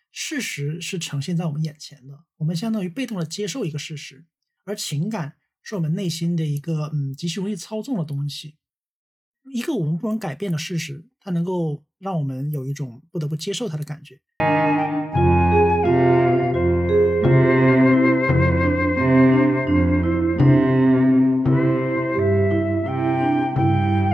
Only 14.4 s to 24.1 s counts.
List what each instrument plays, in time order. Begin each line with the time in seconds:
Already playing: cello D#3, flute G#5
14.47 vibraphone D4
14.77 flute G5
15.12 cello F2, flute G#5, frame drum
15.17 vibraphone F4
15.52 vibraphone G#4
15.83 cello C3, vibraphone F4, flute F5
16.20 frame drum
16.54 cello F2, vibraphone F4, flute C5
16.89 vibraphone G#4
17.24 cello C3, vibraphone F4, frame drum
17.58 vibraphone C4
17.93 vibraphone E4
18.28 cello F2, frame drum
18.63 vibraphone D4
18.97 cello C3, vibraphone C4, frame drum
19.32 vibraphone D4, frame drum
19.67 cello F2, vibraphone D4
20.03 vibraphone E4
20.38 cello C3, vibraphone D4, frame drum
20.74 vibraphone C4
21.12 frame drum
21.44 cello C3, vibraphone E4, frame drum
21.49 flute C5
22.15 cello G2, vibraphone G4, flute E5, frame drum
22.51 vibraphone E4, frame drum
22.86 cello C3, vibraphone E4, flute G5, frame drum
23.21 vibraphone D4
23.56 cello G2, vibraphone E4, flute G5, frame drum